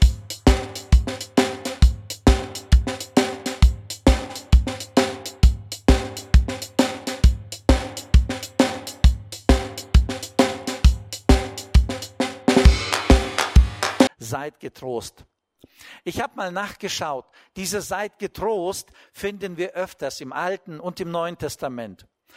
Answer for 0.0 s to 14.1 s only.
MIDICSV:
0, 0, Header, 1, 2, 480
1, 0, Start_track
1, 0, Tempo, 451128
1, 20, Time_signature, 4, 2, 24, 8
1, 14973, End_track
2, 0, Start_track
2, 0, Title_t, "Drums"
2, 19, Note_on_c, 9, 42, 80
2, 22, Note_on_c, 9, 36, 88
2, 125, Note_off_c, 9, 42, 0
2, 128, Note_off_c, 9, 36, 0
2, 321, Note_on_c, 9, 42, 66
2, 428, Note_off_c, 9, 42, 0
2, 497, Note_on_c, 9, 38, 102
2, 501, Note_on_c, 9, 42, 86
2, 506, Note_on_c, 9, 36, 80
2, 603, Note_off_c, 9, 38, 0
2, 608, Note_off_c, 9, 42, 0
2, 613, Note_off_c, 9, 36, 0
2, 803, Note_on_c, 9, 42, 59
2, 909, Note_off_c, 9, 42, 0
2, 982, Note_on_c, 9, 42, 64
2, 985, Note_on_c, 9, 36, 87
2, 1089, Note_off_c, 9, 42, 0
2, 1092, Note_off_c, 9, 36, 0
2, 1140, Note_on_c, 9, 38, 32
2, 1247, Note_off_c, 9, 38, 0
2, 1283, Note_on_c, 9, 42, 57
2, 1390, Note_off_c, 9, 42, 0
2, 1462, Note_on_c, 9, 42, 86
2, 1466, Note_on_c, 9, 38, 91
2, 1568, Note_off_c, 9, 42, 0
2, 1572, Note_off_c, 9, 38, 0
2, 1759, Note_on_c, 9, 42, 64
2, 1760, Note_on_c, 9, 38, 27
2, 1865, Note_off_c, 9, 42, 0
2, 1866, Note_off_c, 9, 38, 0
2, 1939, Note_on_c, 9, 42, 78
2, 1940, Note_on_c, 9, 36, 89
2, 2046, Note_off_c, 9, 42, 0
2, 2047, Note_off_c, 9, 36, 0
2, 2236, Note_on_c, 9, 42, 64
2, 2342, Note_off_c, 9, 42, 0
2, 2413, Note_on_c, 9, 38, 103
2, 2417, Note_on_c, 9, 42, 82
2, 2424, Note_on_c, 9, 36, 86
2, 2519, Note_off_c, 9, 38, 0
2, 2524, Note_off_c, 9, 42, 0
2, 2530, Note_off_c, 9, 36, 0
2, 2714, Note_on_c, 9, 42, 57
2, 2821, Note_off_c, 9, 42, 0
2, 2892, Note_on_c, 9, 42, 60
2, 2899, Note_on_c, 9, 36, 91
2, 2998, Note_off_c, 9, 42, 0
2, 3006, Note_off_c, 9, 36, 0
2, 3052, Note_on_c, 9, 38, 30
2, 3158, Note_off_c, 9, 38, 0
2, 3197, Note_on_c, 9, 42, 58
2, 3304, Note_off_c, 9, 42, 0
2, 3369, Note_on_c, 9, 42, 85
2, 3373, Note_on_c, 9, 38, 86
2, 3475, Note_off_c, 9, 42, 0
2, 3479, Note_off_c, 9, 38, 0
2, 3679, Note_on_c, 9, 42, 65
2, 3680, Note_on_c, 9, 38, 27
2, 3786, Note_off_c, 9, 42, 0
2, 3787, Note_off_c, 9, 38, 0
2, 3856, Note_on_c, 9, 36, 89
2, 3856, Note_on_c, 9, 42, 79
2, 3962, Note_off_c, 9, 42, 0
2, 3963, Note_off_c, 9, 36, 0
2, 4152, Note_on_c, 9, 42, 62
2, 4258, Note_off_c, 9, 42, 0
2, 4327, Note_on_c, 9, 38, 109
2, 4331, Note_on_c, 9, 42, 85
2, 4339, Note_on_c, 9, 36, 82
2, 4433, Note_off_c, 9, 38, 0
2, 4438, Note_off_c, 9, 42, 0
2, 4445, Note_off_c, 9, 36, 0
2, 4634, Note_on_c, 9, 42, 58
2, 4741, Note_off_c, 9, 42, 0
2, 4814, Note_on_c, 9, 42, 61
2, 4819, Note_on_c, 9, 36, 98
2, 4920, Note_off_c, 9, 42, 0
2, 4925, Note_off_c, 9, 36, 0
2, 4966, Note_on_c, 9, 38, 31
2, 5073, Note_off_c, 9, 38, 0
2, 5111, Note_on_c, 9, 42, 56
2, 5218, Note_off_c, 9, 42, 0
2, 5286, Note_on_c, 9, 42, 86
2, 5290, Note_on_c, 9, 38, 90
2, 5392, Note_off_c, 9, 42, 0
2, 5396, Note_off_c, 9, 38, 0
2, 5593, Note_on_c, 9, 42, 67
2, 5699, Note_off_c, 9, 42, 0
2, 5778, Note_on_c, 9, 42, 84
2, 5782, Note_on_c, 9, 36, 89
2, 5884, Note_off_c, 9, 42, 0
2, 5888, Note_off_c, 9, 36, 0
2, 6084, Note_on_c, 9, 42, 64
2, 6191, Note_off_c, 9, 42, 0
2, 6261, Note_on_c, 9, 38, 109
2, 6265, Note_on_c, 9, 42, 82
2, 6268, Note_on_c, 9, 36, 84
2, 6368, Note_off_c, 9, 38, 0
2, 6372, Note_off_c, 9, 42, 0
2, 6374, Note_off_c, 9, 36, 0
2, 6563, Note_on_c, 9, 42, 58
2, 6669, Note_off_c, 9, 42, 0
2, 6746, Note_on_c, 9, 42, 59
2, 6748, Note_on_c, 9, 36, 98
2, 6853, Note_off_c, 9, 42, 0
2, 6854, Note_off_c, 9, 36, 0
2, 6897, Note_on_c, 9, 38, 32
2, 7004, Note_off_c, 9, 38, 0
2, 7042, Note_on_c, 9, 42, 60
2, 7148, Note_off_c, 9, 42, 0
2, 7222, Note_on_c, 9, 42, 88
2, 7226, Note_on_c, 9, 38, 84
2, 7329, Note_off_c, 9, 42, 0
2, 7333, Note_off_c, 9, 38, 0
2, 7523, Note_on_c, 9, 42, 63
2, 7524, Note_on_c, 9, 38, 29
2, 7630, Note_off_c, 9, 42, 0
2, 7631, Note_off_c, 9, 38, 0
2, 7700, Note_on_c, 9, 42, 76
2, 7703, Note_on_c, 9, 36, 92
2, 7806, Note_off_c, 9, 42, 0
2, 7809, Note_off_c, 9, 36, 0
2, 8003, Note_on_c, 9, 42, 67
2, 8109, Note_off_c, 9, 42, 0
2, 8182, Note_on_c, 9, 38, 110
2, 8187, Note_on_c, 9, 36, 84
2, 8187, Note_on_c, 9, 42, 80
2, 8289, Note_off_c, 9, 38, 0
2, 8293, Note_off_c, 9, 36, 0
2, 8293, Note_off_c, 9, 42, 0
2, 8479, Note_on_c, 9, 42, 60
2, 8585, Note_off_c, 9, 42, 0
2, 8661, Note_on_c, 9, 42, 56
2, 8663, Note_on_c, 9, 36, 102
2, 8767, Note_off_c, 9, 42, 0
2, 8769, Note_off_c, 9, 36, 0
2, 8824, Note_on_c, 9, 38, 33
2, 8930, Note_off_c, 9, 38, 0
2, 8967, Note_on_c, 9, 42, 60
2, 9073, Note_off_c, 9, 42, 0
2, 9143, Note_on_c, 9, 42, 81
2, 9147, Note_on_c, 9, 38, 98
2, 9250, Note_off_c, 9, 42, 0
2, 9254, Note_off_c, 9, 38, 0
2, 9437, Note_on_c, 9, 42, 66
2, 9544, Note_off_c, 9, 42, 0
2, 9621, Note_on_c, 9, 36, 91
2, 9622, Note_on_c, 9, 42, 82
2, 9727, Note_off_c, 9, 36, 0
2, 9728, Note_off_c, 9, 42, 0
2, 9920, Note_on_c, 9, 42, 61
2, 10026, Note_off_c, 9, 42, 0
2, 10099, Note_on_c, 9, 38, 105
2, 10103, Note_on_c, 9, 42, 88
2, 10104, Note_on_c, 9, 36, 82
2, 10206, Note_off_c, 9, 38, 0
2, 10210, Note_off_c, 9, 42, 0
2, 10211, Note_off_c, 9, 36, 0
2, 10402, Note_on_c, 9, 42, 58
2, 10508, Note_off_c, 9, 42, 0
2, 10581, Note_on_c, 9, 42, 65
2, 10584, Note_on_c, 9, 36, 95
2, 10687, Note_off_c, 9, 42, 0
2, 10690, Note_off_c, 9, 36, 0
2, 10735, Note_on_c, 9, 38, 32
2, 10842, Note_off_c, 9, 38, 0
2, 10881, Note_on_c, 9, 42, 60
2, 10987, Note_off_c, 9, 42, 0
2, 11053, Note_on_c, 9, 42, 85
2, 11057, Note_on_c, 9, 38, 94
2, 11160, Note_off_c, 9, 42, 0
2, 11164, Note_off_c, 9, 38, 0
2, 11357, Note_on_c, 9, 42, 61
2, 11358, Note_on_c, 9, 38, 27
2, 11463, Note_off_c, 9, 42, 0
2, 11465, Note_off_c, 9, 38, 0
2, 11539, Note_on_c, 9, 36, 87
2, 11539, Note_on_c, 9, 42, 74
2, 11645, Note_off_c, 9, 42, 0
2, 11646, Note_off_c, 9, 36, 0
2, 11838, Note_on_c, 9, 42, 66
2, 11944, Note_off_c, 9, 42, 0
2, 12016, Note_on_c, 9, 38, 97
2, 12020, Note_on_c, 9, 42, 87
2, 12025, Note_on_c, 9, 36, 76
2, 12122, Note_off_c, 9, 38, 0
2, 12126, Note_off_c, 9, 42, 0
2, 12132, Note_off_c, 9, 36, 0
2, 12317, Note_on_c, 9, 42, 62
2, 12424, Note_off_c, 9, 42, 0
2, 12496, Note_on_c, 9, 42, 64
2, 12503, Note_on_c, 9, 36, 94
2, 12603, Note_off_c, 9, 42, 0
2, 12609, Note_off_c, 9, 36, 0
2, 12653, Note_on_c, 9, 38, 30
2, 12759, Note_off_c, 9, 38, 0
2, 12791, Note_on_c, 9, 42, 58
2, 12897, Note_off_c, 9, 42, 0
2, 12981, Note_on_c, 9, 38, 48
2, 13087, Note_off_c, 9, 38, 0
2, 13279, Note_on_c, 9, 38, 75
2, 13369, Note_off_c, 9, 38, 0
2, 13369, Note_on_c, 9, 38, 81
2, 13457, Note_on_c, 9, 49, 82
2, 13463, Note_on_c, 9, 36, 106
2, 13475, Note_off_c, 9, 38, 0
2, 13563, Note_off_c, 9, 49, 0
2, 13570, Note_off_c, 9, 36, 0
2, 13762, Note_on_c, 9, 39, 104
2, 13762, Note_on_c, 9, 51, 59
2, 13868, Note_off_c, 9, 39, 0
2, 13868, Note_off_c, 9, 51, 0
2, 13937, Note_on_c, 9, 38, 108
2, 13941, Note_on_c, 9, 51, 76
2, 13949, Note_on_c, 9, 36, 89
2, 14043, Note_off_c, 9, 38, 0
2, 14048, Note_off_c, 9, 51, 0
2, 14056, Note_off_c, 9, 36, 0
2, 14246, Note_on_c, 9, 51, 53
2, 14249, Note_on_c, 9, 39, 95
2, 14352, Note_off_c, 9, 51, 0
2, 14355, Note_off_c, 9, 39, 0
2, 14424, Note_on_c, 9, 51, 54
2, 14429, Note_on_c, 9, 36, 97
2, 14530, Note_off_c, 9, 51, 0
2, 14535, Note_off_c, 9, 36, 0
2, 14720, Note_on_c, 9, 39, 81
2, 14721, Note_on_c, 9, 51, 50
2, 14827, Note_off_c, 9, 39, 0
2, 14828, Note_off_c, 9, 51, 0
2, 14896, Note_on_c, 9, 51, 77
2, 14900, Note_on_c, 9, 38, 103
2, 14973, Note_off_c, 9, 38, 0
2, 14973, Note_off_c, 9, 51, 0
2, 14973, End_track
0, 0, End_of_file